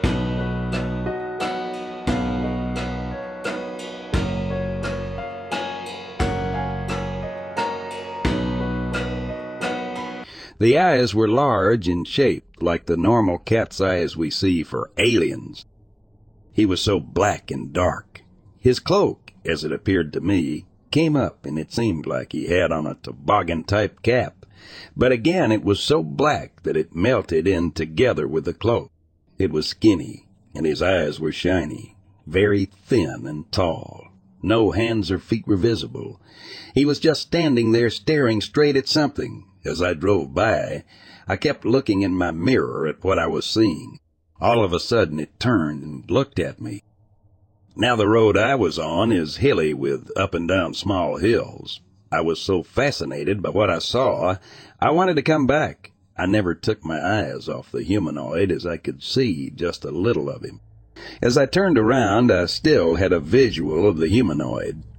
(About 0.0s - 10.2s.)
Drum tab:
RD |x-x-xx|x-x-xx|x-x-xx|x-x-xx|
SD |--r-r-|--r-r-|--r-r-|--r-r-|
BD |o-----|o-----|o-----|o-----|

RD |x-x-xx|
SD |--r-r-|
BD |o-----|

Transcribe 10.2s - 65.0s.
The eyes were large and shaped like the normal cat's eyes we see for aliens. He was so black and dark. His cloak, as it appeared to me, came up and it seemed like he had on a toboggan type cap. But again, it was so black that it melted in together with the cloak. It was skinny and his eyes were shiny, very thin and tall. No hands or feet were visible. He was just standing there staring straight at something, as I drove by, I kept looking in my mirror at what I was seeing. All of a sudden it turned and looked at me. Now the road I was on is hilly with up and down small hills. I was so fascinated by what I saw, I wanted to come back. I never took my eyes off the humanoid as I could see just a little of him. As I turned around, I still had a visual of the humanoid.